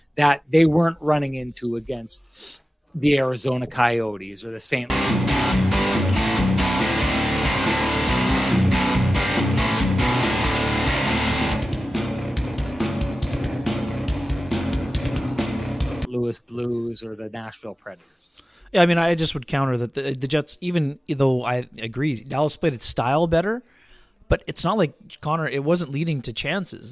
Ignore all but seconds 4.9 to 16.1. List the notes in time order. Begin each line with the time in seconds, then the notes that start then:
Already playing: C2 G2 C3
4.90 C1
5.07 B0 B1 F#2, snare, crash
5.27 B0 B1 F#2 B2, kick, crash
5.49 B0 B1 F#2, kick, crash
5.71 G1 G2 D3 G3, kick, crash
5.93 B0 B1 F#2, snare, crash
6.16 A1 A2 E3 A3, kick, crash
6.37 B0 B1 F#2, kick, crash
6.58 B0 B1 F#2 B2, kick, crash
6.78 D1 D2 A2 D3, snare, crash
7.00 D1 D2 A2 D3, kick, crash
7.24 crash
7.44 C1 C2 G2 C3, kick, crash
7.66 D1 D2 A2 D3, snare, crash
7.87 crash
8.07 B0 B1 F#2 B2, kick, crash
8.29 C1 C2 G2 C3, kick, crash
8.50 B0 B1 F#2, snare, crash
8.72 B0 B1 F#2 B2, kick, crash
8.93 B0 B1 F#2, kick, crash
9.15 G1 G2 D3 G3, kick, crash
9.36 B0 B1 F#2, snare, crash
9.57 A1 A2 E3 A3, kick, crash
9.79 B0 B1 F#2, kick, crash
9.99 B0 B1 F#2 B2, kick, crash
10.22 D1 D2 A2 D3, snare, crash
10.43 D1 D2 A2 D3, kick, crash
10.67 crash
10.85 C1 C2 G2 C3, kick, crash
11.06 D1 D2 A2 D3, snare
11.30 mid tom
11.41 snare
11.51 B0, kick, open hi-hat
11.62 kick
11.73 kick, open hi-hat
11.94 B0, snare, open hi-hat
12.14 B0, open hi-hat
12.36 B0, kick, open hi-hat
12.58 B0, kick, open hi-hat
12.78 F#1, snare, open hi-hat
13.01 kick, open hi-hat
13.22 B0, kick, open hi-hat
13.33 kick
13.44 kick, open hi-hat
13.65 B0, snare, open hi-hat
13.86 B0, open hi-hat
14.08 F#1, kick, open hi-hat
14.29 F#1, kick, open hi-hat
14.51 F1, snare, open hi-hat
14.73 kick, open hi-hat
14.95 B0, kick, open hi-hat
15.05 kick
15.16 kick, open hi-hat
15.36 B0, snare, open hi-hat
15.58 B0, open hi-hat
15.80 B0, kick, open hi-hat
16.02 B0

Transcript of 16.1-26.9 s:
Louis Blues or the Nashville Predators. Yeah, I mean, I just would counter that the, the Jets, even though I agree, Dallas played its style better but it's not like Connor. It wasn't leading to chances.